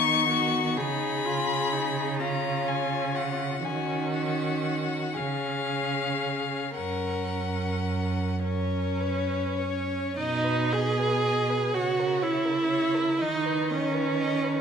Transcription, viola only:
0.00 0.79 B3 soft
0.77 1.27 D#4 medium
1.25 1.74 F4 soft
1.72 2.21 D#4 soft
2.20 3.64 C#4 soft
3.65 5.11 C#4 soft
5.16 6.73 C#4 soft
6.77 8.41 C#4 soft
8.44 10.13 C#4 medium
10.17 10.74 D#4 medium
10.73 11.75 G#4 medium
11.74 12.24 F#4 medium
12.23 13.23 E4 medium
13.21 13.73 D#4 medium
13.71 14.61 C#4 medium

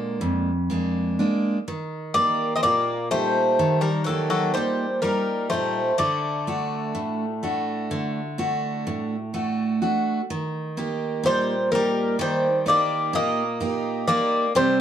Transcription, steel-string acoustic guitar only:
0.00 0.18 A#2 medium
0.00 0.50 G#3 soft
0.00 0.50 A#3 soft
0.00 0.50 D4 soft
0.21 1.15 F2 medium
0.70 1.18 G#3 soft
0.70 1.18 A#3 soft
0.70 1.18 D4 soft
1.19 1.57 G#3 soft
1.19 1.57 A#3 soft
1.19 1.57 D4 medium
1.68 2.61 D#3 medium
2.15 2.92 A#3 medium
2.15 2.92 D#4 soft
2.15 2.93 G4 medium
2.64 3.57 A#2 medium
3.12 3.89 G3 soft
3.12 3.89 D#4 soft
3.12 3.89 G4 medium
3.59 4.53 D#3 medium
4.08 4.85 A#3 soft
4.08 4.85 D#4 soft
4.08 4.85 G4 medium
4.57 5.50 A#2 medium
5.03 5.80 G3 soft
5.03 5.51 D#4 soft
5.03 5.52 G4 soft
5.52 5.91 A#2 medium
5.52 5.91 D#4 soft
5.52 5.91 G4 soft
6.00 6.93 D3 medium
6.47 7.24 A3 soft
6.47 7.24 D4 soft
6.47 7.25 F#4 medium
6.95 7.88 A2 medium
7.43 8.20 A3 soft
7.43 8.20 D4 soft
7.43 8.20 F#4 soft
7.91 8.84 D3 medium
8.38 9.15 A3 medium
8.38 9.15 D4 soft
8.38 9.15 F#4 medium
8.87 9.79 A2 medium
9.34 9.81 A3 soft
9.34 9.81 D4 soft
9.34 9.81 F#4 soft
9.82 10.20 A3 soft
9.82 10.20 D4 soft
9.82 10.20 F#4 medium
10.30 11.22 D#3 medium
10.77 11.53 A#3 medium
10.77 11.53 D#4 soft
10.77 11.53 G4 medium
11.23 12.16 A#2 medium
11.71 12.47 A#3 soft
11.71 12.48 D#4 soft
11.71 12.48 G4 soft
12.19 13.11 D#3 medium
12.66 13.42 A#3 medium
12.66 13.42 D#4 soft
12.66 13.42 G4 medium
13.13 14.05 A#2 medium
13.60 14.07 A#3 soft
13.60 14.08 D#4 soft
13.60 14.08 G4 soft
14.08 14.46 A#3 medium
14.08 14.46 D#4 medium
14.08 14.46 G4 soft
14.55 14.80 C3 medium

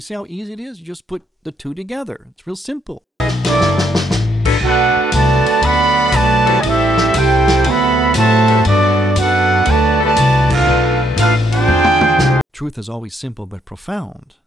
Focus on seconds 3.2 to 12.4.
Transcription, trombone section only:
3.46 3.92 E3 medium
3.46 3.93 A#3 medium
3.46 3.92 D4 medium
4.61 5.08 A3 medium
4.61 5.08 D4 medium
4.61 5.08 F#4 medium
5.12 5.61 D3 loud
5.12 5.61 F#3 loud
5.12 5.62 A3 loud
5.62 6.12 D3 loud
5.62 6.12 F#3 loud
5.62 6.13 B3 loud
6.13 6.59 D3 loud
6.13 6.59 F#3 loud
6.13 6.59 A3 medium
6.63 7.13 G3 medium
6.63 7.13 C4 medium
6.63 7.13 E4 medium
7.14 7.64 C4 medium
7.14 7.65 E4 medium
7.14 7.64 G4 medium
7.66 8.14 C3 loud
7.66 8.15 F#3 loud
7.66 8.16 B3 loud
8.15 8.62 C3 medium
8.15 8.62 F#3 loud
8.15 8.62 A3 loud
8.68 9.13 F#3 medium
8.68 9.13 B3 medium
8.68 9.13 D4 medium
9.17 9.67 B3 medium
9.17 9.66 D4 medium
9.17 9.66 F#4 medium
9.67 10.00 D3 medium
9.67 10.00 F#3 medium
9.67 10.01 A3 medium
10.02 10.48 D3 medium
10.02 10.48 F#3 medium
10.02 10.48 A3 medium
10.51 11.01 A3 medium
10.51 11.01 D4 medium
10.51 11.01 F4 medium
11.18 11.34 A3 medium
11.18 11.33 D4 medium
11.18 11.33 F4 medium
11.52 12.19 C4 loud
11.52 12.41 D4 loud
11.52 12.41 F4 loud
12.20 12.41 D3 medium
12.20 12.41 G#3 medium
12.20 12.41 C4 medium

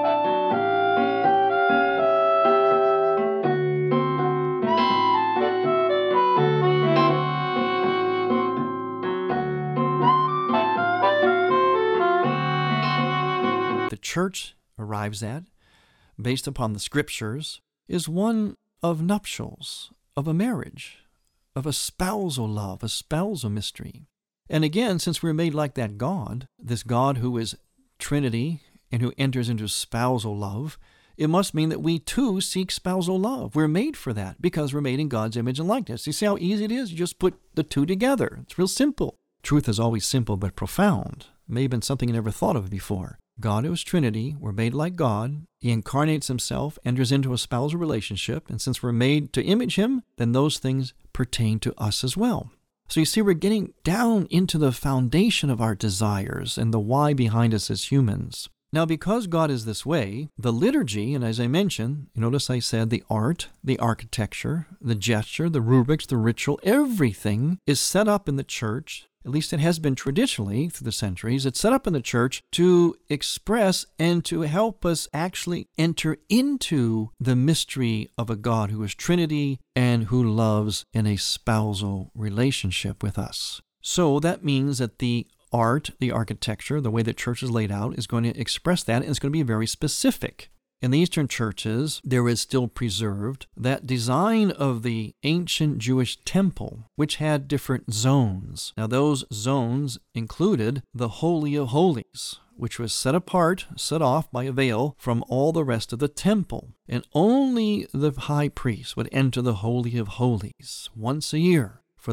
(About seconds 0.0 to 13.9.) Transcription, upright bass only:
0.00 0.31 A1 medium
0.51 1.54 A1 medium
1.69 1.93 E2 medium
1.97 3.23 E2 medium
3.43 4.46 D2 medium
4.62 4.86 A1 medium
4.90 6.16 A1 medium
6.36 7.39 D2 loud
7.56 7.80 A1 medium
7.83 9.09 A1 medium
9.29 10.32 D2 medium
10.49 10.73 A1 medium
10.77 12.03 A1 medium
12.23 13.25 D2 medium
13.42 13.66 A1 medium
13.70 13.89 A1 medium

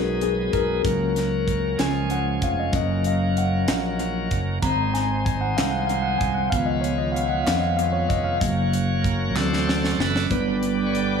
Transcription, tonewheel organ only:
0.00 0.82 G#3 medium
0.00 0.82 B3 medium
0.00 0.83 D#4 soft
0.00 0.82 G#4 medium
0.85 1.80 F#3 medium
0.85 1.80 A#3 soft
0.85 1.78 C#4 soft
0.85 1.80 A#4 medium
1.78 2.74 F3 medium
1.78 2.73 G#3 medium
1.78 2.71 C#4 medium
1.78 2.74 G#4 medium
2.73 4.59 F#3 medium
2.73 4.59 A#3 soft
2.73 4.59 C#4 soft
2.73 4.59 A#4 medium
4.64 6.49 G#3 medium
4.64 6.49 C4 soft
4.64 6.49 D#4 soft
4.64 4.70 B4 soft
4.71 6.52 C5 medium
6.54 8.39 G#3 soft
6.54 8.38 C#4 medium
6.54 6.60 E4 soft
6.54 8.39 B4 medium
6.61 8.42 F4 medium
8.40 9.35 A#3 medium
8.40 9.36 C#4 medium
8.40 9.33 F#4 medium
8.40 9.36 C#5 medium
9.02 9.36 A#4 medium
9.35 10.30 A3 medium
9.35 10.00 D4 medium
9.35 10.27 F#4 medium
9.35 10.27 A4 medium
9.35 10.01 C5 loud
10.01 10.91 D4 medium
10.01 10.59 B4 medium
10.31 11.20 D3 soft
10.31 11.20 G3 soft
10.31 11.20 B3 soft
10.87 10.94 C#5 soft
10.94 11.19 D5 medium

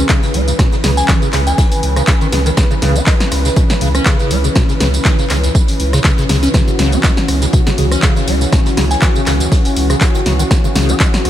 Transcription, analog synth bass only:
0.34 0.52 C#2 medium
0.84 1.02 C#2 loud
1.33 1.51 C#2 medium
1.83 2.01 C#2 loud
2.33 2.51 C#2 medium
2.82 3.00 C#2 loud
3.32 3.50 C#2 medium
3.81 3.99 C#2 loud
4.31 4.49 C#2 medium
4.80 4.98 C#2 loud
5.30 5.48 C#2 medium
5.80 5.98 C#2 medium
6.29 6.47 C#2 medium
6.79 6.97 C#2 loud
7.28 7.46 C#2 medium
7.78 7.96 C#2 loud
8.28 8.46 C#2 medium
8.77 8.95 C#2 loud
9.27 9.45 C#2 medium
9.76 9.94 C#2 medium
10.26 10.44 C#2 medium
10.76 10.93 C#2 loud
11.25 11.29 C#2 medium

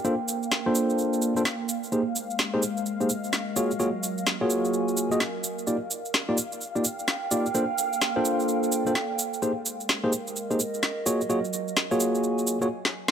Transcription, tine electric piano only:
0.05 0.14 A#3 medium
0.05 0.14 D4 medium
0.05 0.14 F4 medium
0.05 0.14 A4 medium
0.05 0.14 C5 medium
0.66 1.33 A#3 medium
0.66 1.33 D4 medium
0.66 1.33 F4 medium
0.66 1.33 A4 medium
0.66 1.33 C5 loud
1.37 1.42 A#3 medium
1.37 1.42 D4 medium
1.37 1.42 F4 medium
1.37 1.42 A4 medium
1.37 1.42 C5 medium
1.92 2.01 A#3 medium
1.92 2.01 D#4 medium
1.92 2.01 G4 medium
1.92 2.01 G#4 medium
1.92 2.01 C5 medium
2.54 2.62 A#3 medium
2.54 2.62 D#4 medium
2.54 2.62 G4 medium
2.54 2.62 G#4 medium
2.54 2.62 C5 medium
3.01 3.09 A#3 medium
3.01 3.09 D#4 medium
3.01 3.09 G4 medium
3.01 3.09 G#4 medium
3.01 3.09 C5 medium
3.56 3.71 A#3 medium
3.56 3.71 F4 medium
3.56 3.71 F#4 medium
3.56 3.71 G#4 medium
3.56 3.71 C#5 medium
3.80 3.89 A#3 medium
3.80 3.89 F4 medium
3.80 3.89 F#4 medium
3.80 3.89 G#4 medium
3.80 3.89 C#5 medium
4.41 5.08 A#3 medium
4.41 5.08 F4 medium
4.41 5.08 F#4 medium
4.41 5.08 G#4 medium
4.41 5.08 C#5 loud
5.12 5.20 A#3 medium
5.12 5.20 F4 medium
5.12 5.20 F#4 medium
5.12 5.20 G#4 medium
5.12 5.20 D#5 medium
5.67 5.76 A#3 medium
5.67 5.76 D#4 medium
5.67 5.76 F4 medium
5.67 5.76 G4 medium
5.67 5.76 D5 medium
6.29 6.37 A#3 medium
6.29 6.37 D#4 medium
6.29 6.37 F4 medium
6.29 6.37 G4 medium
6.29 6.37 D5 medium
6.76 6.84 A#3 medium
6.76 6.84 D#4 medium
6.76 6.84 F4 medium
6.76 6.84 G4 medium
6.76 6.84 D5 medium
7.31 7.46 A#3 medium
7.31 7.46 D#4 medium
7.31 7.46 F4 medium
7.31 7.46 G4 medium
7.31 7.46 D5 medium
7.55 7.64 A#3 medium
7.55 7.64 D4 medium
7.55 7.64 F4 medium
7.55 7.64 A4 medium
7.55 7.64 C5 medium
8.16 8.83 A#3 medium
8.16 8.83 D4 medium
8.16 8.83 F4 medium
8.16 8.83 A4 medium
8.16 8.83 C5 loud
8.87 8.92 A#3 medium
8.87 8.92 D4 medium
8.87 8.92 F4 medium
8.87 8.92 A4 medium
8.87 8.92 C5 medium
9.42 9.51 A#3 medium
9.42 9.51 D#4 medium
9.42 9.51 G4 medium
9.42 9.51 G#4 medium
9.42 9.51 C5 medium
10.04 10.12 A#3 medium
10.04 10.12 D#4 medium
10.04 10.12 G4 medium
10.04 10.12 G#4 medium
10.04 10.12 C5 medium
10.51 10.59 A#3 medium
10.51 10.59 D#4 medium
10.51 10.59 G4 medium
10.51 10.59 G#4 medium
10.51 10.59 C5 medium
11.06 11.20 A#3 medium
11.06 11.20 F4 medium
11.06 11.20 F#4 medium
11.06 11.20 G#4 medium
11.06 11.20 C#5 medium
11.30 11.39 A#3 medium
11.30 11.39 F4 medium
11.30 11.39 F#4 medium
11.30 11.39 G#4 medium
11.30 11.39 C#5 medium
11.91 12.58 A#3 medium
11.91 12.58 F4 medium
11.91 12.58 F#4 medium
11.91 12.58 G#4 medium
11.91 12.58 C#5 loud
12.62 12.67 A#3 medium
12.62 12.67 F4 medium
12.62 12.67 F#4 medium
12.62 12.67 G#4 medium
12.62 12.67 C#5 medium

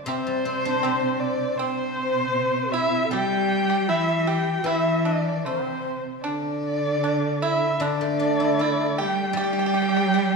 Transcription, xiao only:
0.07 1.56 C5 medium
1.59 2.75 C5 medium
2.74 3.06 E4 medium
3.05 3.13 A4 medium
3.12 3.90 G4 medium
3.88 4.29 E4 medium
4.28 4.68 G4 medium
4.66 5.18 E4 medium
5.44 6.00 C5 medium
6.24 7.44 D4 medium
7.42 7.75 E4 medium
7.75 7.83 E4 soft
7.82 8.98 D4 medium
8.98 9.35 G4 medium
9.37 10.36 G4 medium

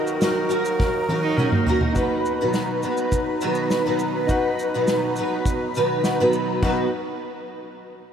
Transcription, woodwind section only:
0.00 1.94 D#2 medium
0.00 1.93 D#3 medium
0.00 1.94 F#4 medium
0.00 1.94 A#4 loud
1.95 6.43 B2 medium
1.95 6.43 F#3 medium
1.95 6.43 D#4 medium
1.95 6.43 B4 medium
6.60 6.88 B2 medium
6.60 6.88 F#3 medium
6.60 6.88 D#4 medium
6.60 6.89 B4 medium

